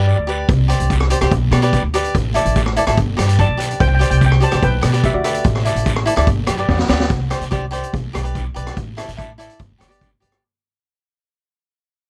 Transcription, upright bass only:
Already playing: G2
0.18 D2
0.48 C2
0.80 C2
1.21 C2
1.31 B1
1.51 B2
1.82 D2
2.14 A1
2.45 A1
2.87 A1
2.98 G1
3.18 G2
3.49 B1
3.80 C2
4.11 C2
4.53 C2
4.63 B1
4.83 B2
5.14 D2
5.45 A1
5.75 A1
6.17 D2
6.27 G1
6.49 F#2
6.69 E2
6.89 D2
7.10 C2
7.41 C2
7.93 B1
8.15 B1
8.56 B1
8.77 A1
9.08 A1
9.59 G1
9.81 G1
10.22 G1

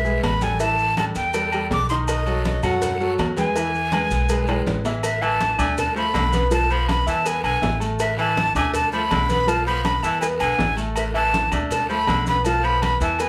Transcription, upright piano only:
0.04 G#3 G#4 B4
0.41 G3 G4 A4
0.60 E3 E4 E5
0.98 G3 G4 A4
1.34 G3 G4 A4
1.54 G3 G4 A4
1.91 D#3 D#4 D#5
2.27 F#3 F#4 A4
2.64 F#3 F#4 A4
3.00 F#3 F#4 A4
3.37 G#3 G#4 B4
3.56 E3 E4 E5
3.93 G#3 G#4 B4
4.29 G#3 G#4 B4
4.48 G#3 G#4 B4
4.85 E3 E4 E5
5.22 E3 E4 E5
5.59 D4 D5 D6
5.95 A3 A4 A5
6.33 B3 B4 B5
6.51 F3 F4 F5
6.69 B3 B4 B5
7.06 E4 E5 E6
7.24 B3 B4 B5
7.61 E4 E5 E6
7.80 A3 A4 A5
8.17 E3 E4 E5
8.55 D4 D5 D6
8.93 A3 A4 A5
9.29 B3 B4 B5
9.47 F3 F4 F5
9.66 B3 B4 B5
10.03 E4 E5 E6
10.21 B3 B4 B5
10.58 E4 E5 E6
10.76 A3 A4 A5
11.13 E3 E4 E5
11.52 D4 D5 D6
11.90 A3 A4 A5
12.27 B3 B4 B5
12.46 F3 F4 F5
12.64 B3 B4 B5
13.01 E4 E5 E6
13.20 B3 B4 B5

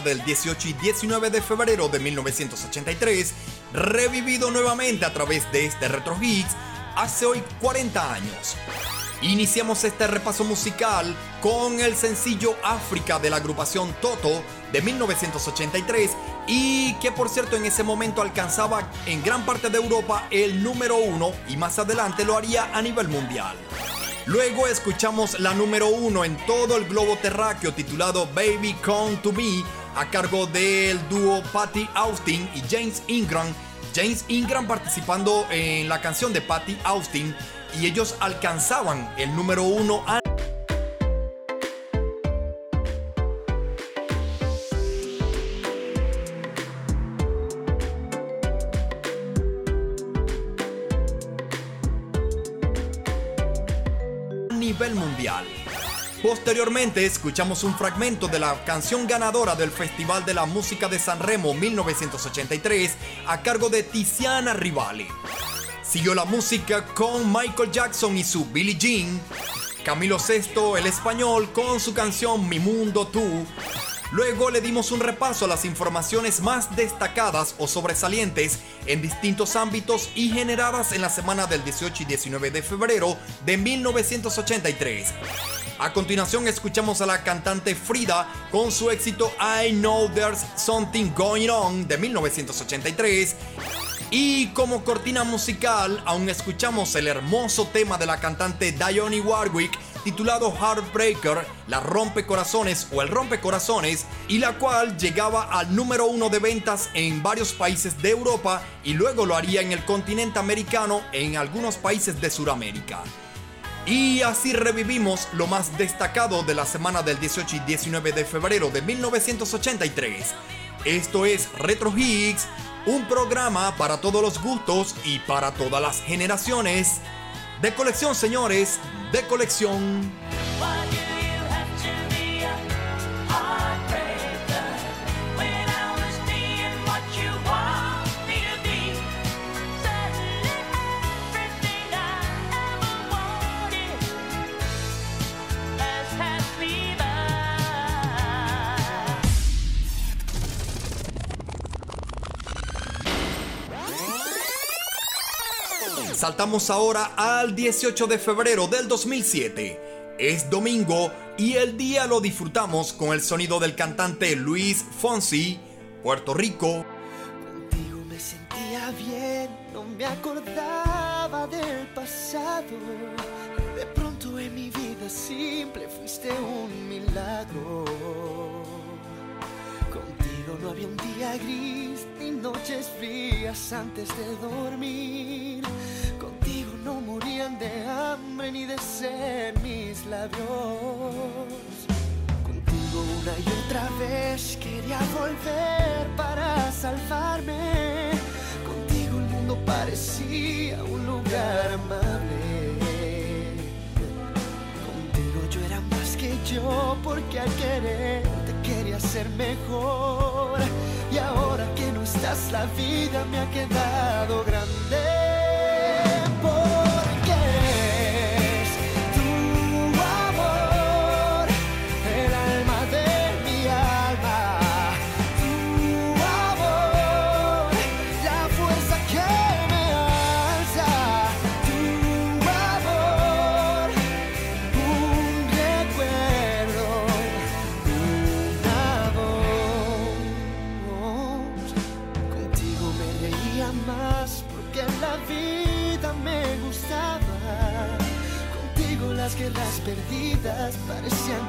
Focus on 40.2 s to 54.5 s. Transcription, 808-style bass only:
40.26 E1
41.01 A1
41.94 A1
42.25 D2
42.73 D2
43.48 G1
44.10 D2
44.41 D2
44.72 E1
45.20 E1
45.96 A1
46.89 A1
47.19 D2
47.68 D2
48.43 G1
49.36 G1
49.67 E1
50.15 E1
50.91 A1
51.83 A1
52.14 D2
52.63 D2
53.38 G1

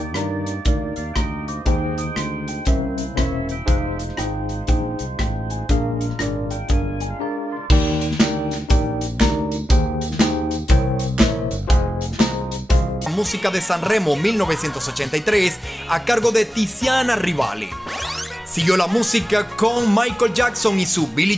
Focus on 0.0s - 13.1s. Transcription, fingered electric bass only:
Already playing: D#2
0.16 G2
0.66 D2
0.98 D#2
1.16 D2
1.66 D#2
2.17 D2
2.67 C2
3.18 E1
3.68 F1
4.19 G#1
4.68 A#1
5.00 C2
5.19 A1
5.69 A#1
6.20 G#1
6.70 G1
7.70 D#2
8.20 D2
8.70 A#1
9.21 D2
9.70 D#2
10.19 D#2
10.69 C2
11.20 A#1
11.51 G1
11.70 F1
12.19 C2
12.71 C2

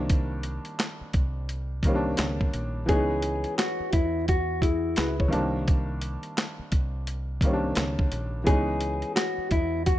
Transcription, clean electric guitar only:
2.89 G#4
3.58 F#4
3.93 E4
4.29 F#4
4.62 E4
8.47 G#4
9.16 F#4
9.52 E4
9.86 F#4

